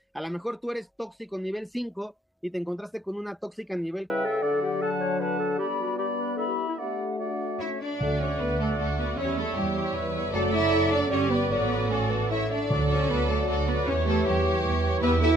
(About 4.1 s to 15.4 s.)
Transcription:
Already playing: C#3 G3 E4 B4 E5 G5
4.24 A4
4.42 D3 F#3 D4 A4 D5 F#5
4.62 G4
4.82 A4 F#5 A5
5.00 C#5
5.20 B4 F#5 A5
5.39 A4
5.58 G3 B3 G4 D5 B5
5.78 F#4
5.97 G4 D5 B5
6.18 B4
6.37 E4 A4 E5 B5
6.47 G4
6.68 E4
6.78 A3 D4 G4 D5 F#5
7.19 F#4 D5 F#5
7.59 C#4 E4 C#5 E5
7.80 D4 D5
8.00 D2 D3 A3 F#4 A4 D5 F#5
8.20 C#4 F#4 C#5 D5
8.39 D2 B3 D4 B4
8.59 A3 F#4 A4 D5
8.78 D2 A3 F#4 A4
8.98 B3 F#4 B4 D5
9.17 E2 G3 C#4 E4 G4 C#5 E5
9.36 A3 E4 A4 C#5
9.56 E2 G3 G4
9.76 E4 C#5
9.94 E2 B4
10.14 E4 C#5
10.33 F#1 F#3 A3 F#4 A4 D5
10.52 E4 E5
10.90 D4 D5
11.10 G1 G3 C#4 G4 C#5 D5
11.30 B3 B4
11.50 A1 F#3 B3 F#4 A4 B4 D5
11.89 A3 C#4 F#4 A4 D5
12.10 B3
12.30 A3 E4 C#5 E5
12.50 A3 D4 D5
12.70 D2 D3 F#3 F#4 A4 D5
12.89 C#4 F#4 C#5 D5
13.09 D2 B3 F#4 B4 D5
13.28 A3 F#4 A4 D5
13.47 D2 A3 F#4 A4 D5
13.67 B3 F#4 B4 D5
13.86 E2 E3 C#4 E4 G4 C#5
14.06 A3 G4 A4 C#5
14.25 E2 G3 G4 C#5
14.46 G4 C#5
14.64 E2 G4 C#5
14.85 G4 C#5
15.01 E2 B3 E4 G4 B4 E5
15.21 E4 F#4 G4 A4 E5

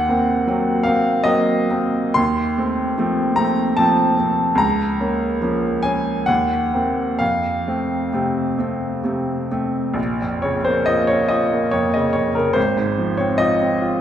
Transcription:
Already playing: D#2 F#5
0.09 A#3 C4
0.47 F#3 A#3 C4
0.83 A#3 C4 F5
1.24 F#3 A#3 C4 D#5
1.70 A#3 C4
2.14 D#2 C6
2.58 A3 C4
2.98 F3 A3 C4
3.36 A3 C4 A#5
3.77 F3 A3 C4 A5
4.19 A3 C4
4.55 C#2 A#5
5.00 A#3 C#4
5.41 F3 A#3 C#4
5.83 A#3 C#4 G#5
6.26 D#2 F#5
6.73 A#3 C4
7.19 F2 F5
7.68 A3 C4
8.13 C3 A3 C4
8.59 A3 C4
9.04 C3 A3 C4
9.52 A3 C4
9.94 A#1
10.22 F2
10.42 C#3 C#5
10.65 A#3 C5
10.86 F4 D#5
11.07 C#4 C#5
11.29 F4 D#5
11.52 A#3
11.71 F2 C#5
11.94 C#3 D#5
12.13 F2 C#5
12.35 C#3 A#4
12.53 G#1 C5
12.77 G#2
12.98 F3
13.17 C4 C#5
13.38 F4 D#5
13.62 C4
13.82 F4

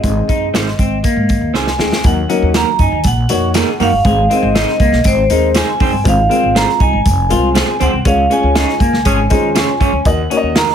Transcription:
Already playing: D#5
0.03 G#1 G#3 C4 D#4 G#4, kick, closed hi-hat
0.29 F#1 D#4, kick, closed hi-hat
0.54 G#1 C4 D#4 G#4 C5, snare, closed hi-hat
0.68 snare
0.79 G#1 C4, kick, closed hi-hat
1.04 A#3, kick, closed hi-hat
1.16 G#2
1.29 G#1, kick, closed hi-hat
1.41 D#2
1.54 C2 C4 D#4 G#4 C5 G#5, snare
1.67 snare
1.78 D2 G#3 C4 D#4 G#4, snare
1.92 snare
2.04 D#2 F#3 A#3 D#4 F#4 A#4 F#5, kick, closed hi-hat
2.29 F#3 A#3 C#4 D#4 F#4 A#4, closed hi-hat
2.42 D#2
2.54 A#3 D#4 F#4 A#4 A#5, snare, closed hi-hat
2.79 F#2 D#4 G#5, kick, closed hi-hat
2.92 D#2
3.04 A#1 F#5, kick, closed hi-hat
3.29 F2 D#3 A#3 D#4 F#4 C#5, closed hi-hat
3.54 A#3 D#4 F#4 G#4 A#4, snare, closed hi-hat
3.80 F#2 A#3 D#4 F#4 A#4 F5, open hi-hat
3.92 G1
4.05 G#1 G#3 C4 D#4 G#4 C5 F5, kick, closed hi-hat
4.30 G#3 C4 D#4 G#4 A#4 D#5, closed hi-hat
4.37 C5
4.42 G#1
4.55 C4 D#4 G#4 C5 D#5, snare, closed hi-hat
4.69 snare
4.80 C2 A#3, kick, closed hi-hat
4.92 A#1, snare
5.04 G#1 C4 C5, kick, closed hi-hat
5.30 D#2 G#3 C4 D#4 G#4 A#4, closed hi-hat
5.55 C4 D#4 G#4 C5 G#5, snare, closed hi-hat
5.80 F2 C4 D#4 G#4 C5, kick, open hi-hat
5.93 G1
6.04 G#1 G#3 C4 F4 G#4 C5, kick, closed hi-hat
6.08 F5
6.29 G#3 C4 F4 G#4 A#4, closed hi-hat
6.36 C5
6.43 G#1
6.55 C4 F4 G#4 C5 A#5, snare, closed hi-hat
6.69 snare
6.80 C2 D#4 G#5, kick, closed hi-hat
6.93 G#1
7.06 F1, kick, closed hi-hat
7.30 C2 G#3 C4 F4 G#4 A#4, closed hi-hat
7.36 C5
7.55 C4 F4 G#4 C5, snare, closed hi-hat
7.80 C#2 C4 F4 G#4 C5 F#5, closed hi-hat
7.93 C2
8.05 C#2 G#3 C#4 F4 G#4 C#5 F5, kick, closed hi-hat
8.30 G#3 C#4 F4 G#4 C#5 G#5, closed hi-hat
8.43 C#2
8.55 C#4 D#4 F4 G#4 C#5, snare, closed hi-hat
8.69 snare
8.80 F2 A#3, kick, closed hi-hat
8.93 C#2, snare
9.05 G#1 F3 G#3 C#4 G#4, kick, closed hi-hat
9.30 G#3 C#4 D#4 F4 G#4 C5, kick, closed hi-hat
9.55 C#4 F4 G#4 C#5 G#5, snare, closed hi-hat
9.80 F2 C#4 F4 G#4 C#5, kick, closed hi-hat
9.93 D2
10.05 D#2 A#3 D#4 F#4 A#4 D#5 F#5, kick, closed hi-hat
10.30 A#3 C#4 D#4 F#4 A#4 C#5, closed hi-hat
10.37 D#5
10.43 D#2
10.55 D#4 F#4 A#4 D#5 A#5, snare, closed hi-hat
10.69 snare

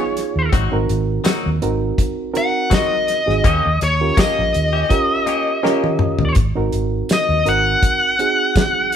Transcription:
Already playing: B3 D#4 F4 G#4 C#5
0.17 snare, closed hi-hat
0.36 D#2
0.52 G#1 F#3 C4 D#4 F#4, kick, closed hi-hat
0.72 G#1 C4 D#4 F#4 A#4
0.89 G#1, closed hi-hat
1.24 F#3 C4 D#4 F#4, snare, closed hi-hat, tambourine
1.46 D#2
1.62 G#1 C4 D#4 F#4 A#4, closed hi-hat
1.98 kick, closed hi-hat
2.33 C4 D#4 F#4 A#4 F#5, closed hi-hat
2.70 F#3 C4 D#4 F#4, kick, snare, closed hi-hat, tambourine
2.74 D#5
3.08 snare, closed hi-hat
3.26 G#1 C4 D#4 F#4 G#4, snare
3.44 D#2 A#3 C#4 G4, kick, closed hi-hat
3.66 D#2
3.81 D#2 C#5, closed hi-hat
4.01 C#4 F4 G4 A#4
4.17 A#3 C#4 G4 D#5, kick, snare, closed hi-hat, tambourine
4.39 A#1
4.54 D#2, closed hi-hat
4.73 C#4 G4
4.89 C#4 F4 G4 A#4, kick, closed hi-hat
5.26 A#3 C#4 G4, closed hi-hat
5.63 A#3 C#4 F4 G4 A#4, snare
5.84 high tom
5.99 mid tom
6.19 D#2, floor tom
6.35 G#1, kick, closed hi-hat
6.55 G#1 C4 D#4 F#4 A#4
6.72 G#1, closed hi-hat
7.09 D#5, snare, closed hi-hat, tambourine
7.29 D#2
7.45 G#1 C4 D#4 F#4 A#4 F#5, closed hi-hat
7.83 kick, closed hi-hat
8.19 C4 D#4 F#4 G#4, closed hi-hat
8.56 kick, snare, closed hi-hat, tambourine

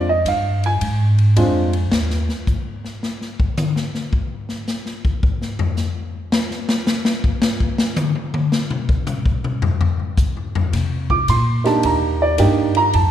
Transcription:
Already playing: F2
0.09 D#5
0.25 G2 F5, hi-hat pedal, ride
0.64 G#5, ride
0.81 G#2, ride
1.18 ride
1.36 F2 G#3 C4 D4 F4, hi-hat pedal, ride
1.73 ride
1.91 D#2, snare
2.10 snare
2.29 snare
2.47 kick, hi-hat pedal
2.85 snare
3.03 snare
3.21 snare
3.40 kick
3.57 hi-hat pedal, high tom
3.76 snare
3.94 snare
4.13 kick
4.49 snare
4.67 snare, hi-hat pedal
4.86 snare
5.05 kick
5.23 kick
5.42 snare
5.59 floor tom
5.77 snare, hi-hat pedal
6.32 snare
6.51 snare
6.69 snare
6.87 snare, hi-hat pedal
7.05 snare
7.24 kick
7.42 snare
7.60 kick
7.78 snare
7.96 hi-hat pedal, high tom
8.15 high tom
8.34 high tom
8.52 snare
8.70 mid tom
8.89 kick
9.07 hi-hat pedal, mid tom
9.26 kick
9.44 mid tom
9.62 floor tom
9.81 floor tom
10.00 floor tom
10.17 kick, hi-hat pedal
10.37 floor tom
10.55 floor tom
10.73 C3, snare, ride
11.10 D6, kick
11.28 A#2 C6, hi-hat pedal, ride
11.64 A#3 D4 D#4 G4 A5, snare, ride
11.83 D#2 A#5, ride
12.22 D5
12.38 G2 A#3 D4 D#4 G4 G5, hi-hat pedal, ride
12.75 A#5, ride
12.93 F2 A5, ride

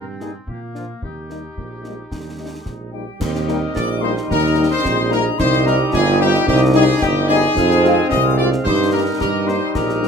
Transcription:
Already playing: G2 C4
0.20 G3 A#3 D#4 G#4, snare
0.47 A#2 A#3 G4, concert bass drum
0.74 F3 A#3 D4 F4, snare
1.02 D#2 D#4 G4, concert bass drum
1.30 G3 A#3 D#4, snare
1.56 A#1 A#3, concert bass drum
1.84 G3 G#3 A#3 D#4, snare
2.11 D#2 G3, concert bass drum, snare
2.39 G3 A#3 D#4
2.52 G#3
2.66 A#1, concert bass drum, snare
2.92 G3 A#3 D#4 G4 G5
3.20 D#2 G3 C4 D#4 A#4 D#5, concert bass drum, snare, crash
3.35 snare
3.47 G3 A#3 D#4, snare
3.74 A#1 A#3 D5 D6, concert bass drum, snare
4.02 G3 A#3 D#4 C5 C6
4.17 snare
4.28 D#2 D#4 A#4 D#5 A#5, concert bass drum, snare
4.56 G3 A#3 D#4
4.71 C5 C6
4.84 A#1 C4 G#4, concert bass drum, snare
5.10 G3 A#3 D4 D#4 A#4 A#5, snare
5.38 C2 G3 D#4 G4 C5 D#5 C6, concert bass drum, snare, crash
5.53 snare
5.66 G3 C4 D#4 A#4 A#5, snare
5.93 G1 F4 G#4 G#5, concert bass drum, snare
6.20 G3 C4 D#4 G4 G5
6.35 snare
6.47 C2 D#4 G4 D#5 G5, concert bass drum, snare
6.74 G3 C4 D#4 G#4 G#5
7.01 G1 G4 D#5 G5, concert bass drum, snare
7.28 G3 C4 D#4 G#4 G#5, snare
7.56 F2 G#3 C4 G#4 F5, concert bass drum, snare, crash
7.71 snare
7.84 G#3 C4 F4, snare
8.10 C2 C4 D#5 D#6, concert bass drum, snare
8.38 G#3 C4 F4 D5 D6
8.53 snare
8.64 G2 G3 D#4 G4 C5 D#5 C6, concert bass drum, snare
8.92 G3 A#3 D#4 A#4 A#5
9.20 G2 G4 A#4 D#5 A#5, concert bass drum, snare
9.47 G3 A#3 D#4 C5 C6, snare
9.73 A#1 G3 G4 A#4 D#5 A#5, concert bass drum, snare, crash
9.89 snare
10.01 G3 A#3 D#4, snare

